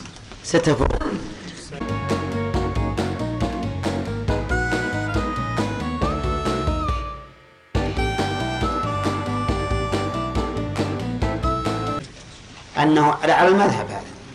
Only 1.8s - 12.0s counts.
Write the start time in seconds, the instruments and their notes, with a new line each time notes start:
Already playing: horn section A#3 F#4 C#5, tine electric piano A#4
1.88 picked electric bass G#1, hollow-body jazz guitar C#4, ride, tambourine
2.01 picked electric bass F#1
2.10 picked electric bass F#1, tine electric piano F#3 A#3 C#4 A#4, hollow-body jazz guitar C#4, snare, clap, ride, tambourine
2.32 picked electric bass G1, hollow-body jazz guitar A#3, ride, tambourine
2.53 picked electric bass F#1, tine electric piano F#3 A#3 C#4 A#4, hollow-body jazz guitar F#4, kick, snare, ride, tambourine
2.75 picked electric bass G#1, tine electric piano F#3 A#3 C#4 D#4, hollow-body jazz guitar G#4, kick, ride, tambourine
2.97 picked electric bass F#1, tine electric piano F#3 A#3 C#4 A#4, hollow-body jazz guitar F#4, snare, clap, ride, tambourine
3.19 picked electric bass A#1, hollow-body jazz guitar D#4, ride, tambourine
3.40 tine electric piano F#3 A#3 C#4 F4, kick, snare, ride, tambourine
3.52 ride
3.63 picked electric bass G#1, hollow-body jazz guitar C#4, ride, tambourine
3.73 picked electric bass F#1
3.84 picked electric bass F#1, tine electric piano F#3 A#3 C#4 A#4, hollow-body jazz guitar C#4, snare, clap, ride, tambourine
3.97 snare
4.05 picked electric bass G#1, hollow-body jazz guitar A#3, ride, tambourine
4.28 picked electric bass G#1, horn section G#3 D#4 B4, tine electric piano G#3 B3 D#4 B4, hollow-body jazz guitar G#4, kick, snare, ride, tambourine
4.49 picked electric bass A#1, tine electric piano G#3 B3 D#4 B4, hollow-body jazz guitar F#4, harmonica F#5, kick, ride, tambourine
4.71 tine electric piano G#3 B3 D#4 B4, hollow-body jazz guitar F#4, snare, clap, ride, tambourine
4.93 picked electric bass G#1, hollow-body jazz guitar D#4, ride, tambourine
5.08 harmonica F5
5.14 tine electric piano G#3 B3 D#4 B4, harmonica D#5, kick, snare, ride, tambourine
5.36 picked electric bass B1, hollow-body jazz guitar C#4, ride, tambourine
5.47 picked electric bass A#1
5.58 picked electric bass G#1, tine electric piano G#3 B3 D#4 B4, hollow-body jazz guitar C#4, harmonica B4, snare, clap, ride, tambourine
5.79 picked electric bass D#2, hollow-body jazz guitar B3, harmonica C#5, ride, tambourine
6.01 picked electric bass D2, horn section F#3 D4 A4, tine electric piano A3 D4 F#4 C5, hollow-body jazz guitar D4, harmonica E5, kick, snare, ride
6.23 picked electric bass D2, tine electric piano A3 D4 F#4 B4, hollow-body jazz guitar F#4, kick, ride, tambourine
6.44 picked electric bass C2, tine electric piano A3 D4 F#4 C5, hollow-body jazz guitar F#4, snare, clap, ride, tambourine
6.67 picked electric bass E2, hollow-body jazz guitar D#4, kick, ride, tambourine
6.88 harmonica D5, kick, crash
7.75 picked electric bass G1, horn section B2 G3 D4, tine electric piano B3 D4 G4 D5, hollow-body jazz guitar G4, kick, snare, crash
7.86 ride
7.96 picked electric bass A1, tine electric piano B3 D4 G4 A4, hollow-body jazz guitar G4, harmonica G5, kick, ride, tambourine
8.18 picked electric bass G1, tine electric piano B3 D4 G4 D5, hollow-body jazz guitar G4, snare, clap, ride, tambourine
8.40 picked electric bass B1, hollow-body jazz guitar E4, ride, tambourine
8.61 tine electric piano B3 D4 G4 D5, harmonica E5, kick, snare, ride, tambourine
8.72 ride
8.83 picked electric bass A1, hollow-body jazz guitar D4, harmonica D5, ride
8.94 picked electric bass G1
9.04 picked electric bass G1, tine electric piano B3 D4 G4 D5, hollow-body jazz guitar D4, snare, clap, ride, tambourine
9.26 picked electric bass G#1, hollow-body jazz guitar B3, harmonica D5, ride, tambourine
9.48 picked electric bass G1, tine electric piano B3 D4 G4 D5, hollow-body jazz guitar G4, kick, snare, ride, tambourine
9.60 ride
9.70 picked electric bass A1, tine electric piano B3 D4 G4 D5, hollow-body jazz guitar G4, kick, ride, tambourine
9.91 picked electric bass G1, tine electric piano B3 D4 G4 D5, hollow-body jazz guitar G4, snare, clap, ride, tambourine
10.13 picked electric bass B1, hollow-body jazz guitar E4, ride, tambourine
10.35 tine electric piano B3 D4 G4 A4, kick, snare, ride, tambourine
10.56 picked electric bass A1, hollow-body jazz guitar D4, ride
10.67 picked electric bass G1
10.77 picked electric bass G1, tine electric piano B3 D4 G4 D5, hollow-body jazz guitar D4, snare, clap, ride, tambourine
10.99 picked electric bass A#1, hollow-body jazz guitar B3, ride, tambourine
11.20 picked electric bass A1, horn section E3 C4 A4, hollow-body jazz guitar A3, tine electric piano C4 E4 A4 E5, kick, snare, ride, tambourine
11.43 picked electric bass B1, tine electric piano C4 E4 A4 E5, hollow-body jazz guitar E4, harmonica E5, kick, ride, tambourine
11.65 picked electric bass A1, tine electric piano C4 E4 A4 F#5, hollow-body jazz guitar E4, snare, clap, ride, tambourine
11.86 hollow-body jazz guitar D4, ride, tambourine